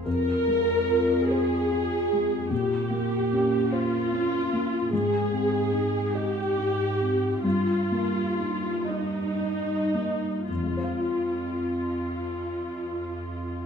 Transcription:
X:1
M:6/8
L:1/16
Q:3/8=48
K:Fm
V:1 name="Viola section"
B6 A6 | G6 F6 | A6 G6 | F6 E6 |
F12 |]
V:2 name="Harp"
[A,Fc]12- | [A,Fc]12 | z12 | z12 |
z12 |]
V:3 name="Felt piano"
F,,2 A,2 F2 c2 F2 A,2 | B,,2 B,2 D2 c2 D2 B,2 | A,,2 C2 E2 e2 E2 C2 | G,,2 B,2 E2 e2 E2 B,2 |
[F,,F,A,Fcf]12 |]
V:4 name="Cello section" clef=bass
F,,12 | B,,12 | A,,12 | G,,8- G,,3 z |
F,,12 |]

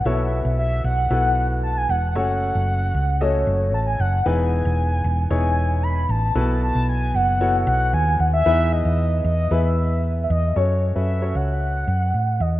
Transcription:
X:1
M:4/4
L:1/16
Q:1/4=114
K:E
V:1 name="Soft synth lead"
e4 e2 f6 a g f2 | f8 c4 a g f2 | g8 g4 b2 a2- | a2 a2 g2 f4 f2 g2 f e- |
e2 d4 d2 e4- e3/2 e/2 d2 | c3 e3 f8 d2 |]
V:2 name="Grand piano"
[B,EFAc]8 [B,EFAB]8 | [A,CFAc]8 [A,CFAd]8 | [B,DEGB]8 [B,DEGc]8 | [B,EFAB]8 [B,EFAc]8 |
[B,DEGB]8 [B,EGB]8 | [CFAc]3 [CFAB]2 [CFAc]8 z3 |]
V:3 name="Grand piano" clef=bass
B,,6 z8 z2 | z16 | E,6 z8 z2 | B,,6 z8 z2 |
E,6 z8 z2 | z16 |]
V:4 name="Fingered electric bass" clef=bass
B,,,3 B,,,3 B,,,2 B,,,6 E,,,2 | F,,,3 F,,,3 C,,4 F,,,2 A,,,2 F,,,2 | E,,,3 E,,,3 E,,,2 E,,,6 A,,,2 | B,,,3 B,,,3 F,,,4 B,,,2 D,,2 D,,2 |
E,,3 E,,3 E,,2 E,,6 E,,2 | F,,3 F,,3 C,,4 F,,2 A,,2 E,,2 |]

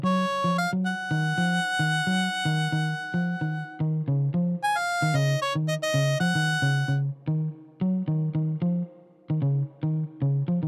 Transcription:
X:1
M:4/4
L:1/16
Q:"Swing 16ths" 1/4=112
K:C#mix
V:1 name="Harmonica"
c4 e2 f8- f2- | f12 z4 | z2 g e3 d2 c2 d d3 f2- | f4 z12 |
z16 |]
V:2 name="Clean electric guitar" clef=bass
F,2 z E,2 F,2 z D,2 E,2 z D,2 F,- | F, z D,2 D,2 z E,2 D,2 z D,2 C,2 | E,2 z3 D, C,2 z D,2 z C,2 E, D,- | D, C,2 C,2 z D,2 z2 F,2 D,2 D,2 |
E,2 z3 D, C,2 z D,2 z C,2 E, D, |]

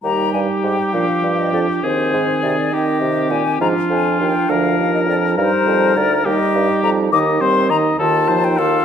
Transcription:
X:1
M:6/8
L:1/16
Q:3/8=68
K:Eb
V:1 name="Flute"
b2 a2 g2 f3 e d2 | c4 d2 e4 a2 | b2 a2 g2 f3 e d2 | c4 d2 e4 b2 |
[K:Cdor] d'2 c'2 b2 a3 g f2 |]
V:2 name="Oboe"
G12 | A6 G6 | F6 B6 | B6 G6 |
[K:Cdor] e2 c2 e2 A2 c2 A2 |]
V:3 name="Clarinet"
E6 D6 | C6 C6 | D12 | E6 E6 |
[K:Cdor] E2 C2 E2 F2 E2 F2 |]
V:4 name="French horn" clef=bass
G,6 F,6 | E,12 | F,6 F,6 | G,6 G,6 |
[K:Cdor] E,2 G,2 E,2 E,2 F,2 E,2 |]
V:5 name="Bassoon" clef=bass
E,,2 G,,2 A,,2 B,,2 G,,2 F,,2 | E,,2 A,,2 C,2 E,2 C,2 B,,2 | A,,2 F,,2 E,,2 D,,2 E,,2 F,,2 | G,,2 F,,2 D,,2 E,,2 G,,2 F,,2 |
[K:Cdor] E,,6 E,,6 |]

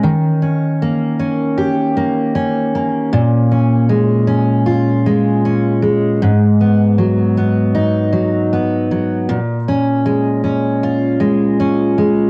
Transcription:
X:1
M:4/4
L:1/8
Q:"Swing 16ths" 1/4=78
K:A#phr
V:1 name="Steel-string acoustic guitar"
D, C A, C =G A, C A, | A,, C G, C E G, C G, | G,, B, F, B, D F, B, F, | A,, C G, C E G, C G, |]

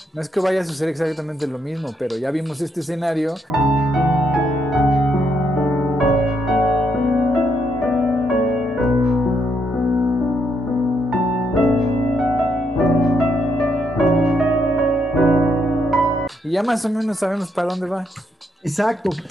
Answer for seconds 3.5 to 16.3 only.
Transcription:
X:1
M:6/8
L:1/16
Q:3/8=49
K:A
V:1 name="Grand piano"
a2 f2 g2 f6 | c2 f4 e2 d2 c2 | B8- B2 a2 | e3 f e2 d2 e2 d2 |
c2 ^d2 c2 B4 b2 |]
V:2 name="Grand piano"
C,,2 E,2 [EA]2 C,,2 F,2 [DA]2 | A,,,2 A,2 B,2 E2 B,2 A,2 | B,,,2 F,2 B,2 D2 B,2 F,2 | [A,,,A,B,CA]6 [A,,,E,B,CF]6 |
[A,,,E,C^DF]6 [A,,,E,CDF]6 |]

